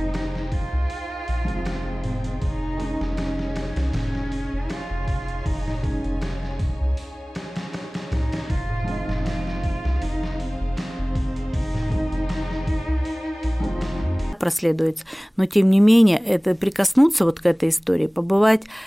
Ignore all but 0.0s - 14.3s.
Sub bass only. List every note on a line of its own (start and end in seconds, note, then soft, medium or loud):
0.00 0.68 F1 loud
0.73 0.88 C2 medium
1.28 1.51 A#1 medium
1.49 2.39 F1 medium
2.42 2.96 F1 loud
3.00 3.72 F1 loud
3.76 3.91 C2 medium
3.93 4.48 F1 medium
4.52 4.68 F1 loud
4.90 5.42 F1 medium
5.46 6.00 F1 loud
6.04 6.76 F1 loud
6.80 6.95 C2 medium
8.12 8.29 C2 medium
8.50 9.04 F1 medium
9.08 9.80 F1 loud
9.84 9.99 C2 loud
10.02 10.56 F1 medium
10.60 10.75 F1 loud
10.98 11.50 F1 loud
11.53 12.08 F1 loud
12.12 12.84 F1 loud
12.88 13.03 C2 medium
13.43 13.65 A#1 loud
13.64 14.03 F1 medium
14.01 14.17 F2 medium
14.19 14.33 D#1 medium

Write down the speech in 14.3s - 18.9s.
проследуется, но, тем не менее, это прикоснуться вот к этой истории, побывать